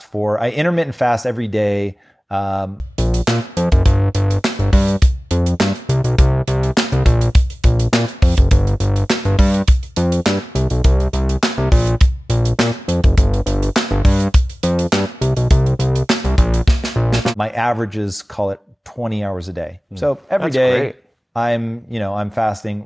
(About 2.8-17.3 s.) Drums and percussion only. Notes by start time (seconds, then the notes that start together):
2.98 closed hi-hat
3.14 closed hi-hat
3.28 snare, clap
3.57 closed hi-hat
3.72 kick, closed hi-hat
3.86 kick, closed hi-hat
4.15 closed hi-hat
4.31 closed hi-hat
4.44 snare, clap
4.59 closed hi-hat
4.73 kick, open hi-hat
4.88 closed hi-hat
5.02 kick, closed hi-hat
5.31 closed hi-hat
5.46 closed hi-hat
5.60 snare, clap
5.75 closed hi-hat
5.90 closed hi-hat
6.04 closed hi-hat
6.18 kick, closed hi-hat
6.48 closed hi-hat
6.63 closed hi-hat
6.77 snare, clap
6.92 closed hi-hat
7.06 kick, closed hi-hat
7.21 closed hi-hat
7.35 kick, closed hi-hat
7.50 closed hi-hat
7.64 kick, closed hi-hat
7.80 closed hi-hat
7.93 snare, clap
8.08 closed hi-hat
8.22 kick, open hi-hat
8.37 kick, closed hi-hat
8.51 kick, closed hi-hat
8.67 closed hi-hat
8.80 closed hi-hat
8.96 closed hi-hat
9.10 snare, clap
9.25 closed hi-hat
9.39 kick, open hi-hat
9.54 closed hi-hat
9.68 kick, closed hi-hat
9.83 closed hi-hat
9.96 closed hi-hat
10.12 closed hi-hat
10.26 snare, clap
10.55 closed hi-hat
10.70 closed hi-hat
10.84 kick, closed hi-hat
11.00 closed hi-hat
11.13 closed hi-hat
11.29 closed hi-hat
11.43 snare, clap
11.72 kick, open hi-hat
11.87 closed hi-hat
12.01 kick, closed hi-hat
12.30 closed hi-hat
12.45 closed hi-hat
12.59 snare, clap
12.89 closed hi-hat
13.04 kick, closed hi-hat
13.18 kick, closed hi-hat
13.34 closed hi-hat
13.47 closed hi-hat
13.62 closed hi-hat
13.76 snare, clap
14.05 kick, open hi-hat
14.20 closed hi-hat
14.34 kick, closed hi-hat
14.50 closed hi-hat
14.63 closed hi-hat
14.79 closed hi-hat
14.93 snare, clap
15.22 closed hi-hat
15.37 closed hi-hat
15.51 kick, closed hi-hat
15.66 closed hi-hat
15.80 closed hi-hat
15.95 closed hi-hat
16.10 snare, clap
16.25 closed hi-hat
16.38 kick, closed hi-hat
16.54 closed hi-hat
16.68 kick, snare
16.84 snare
17.13 snare
17.26 snare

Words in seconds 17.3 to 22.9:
my averages call it 20 hours a day. Hmm. So every That's day, great. I'm, you know, I'm fasting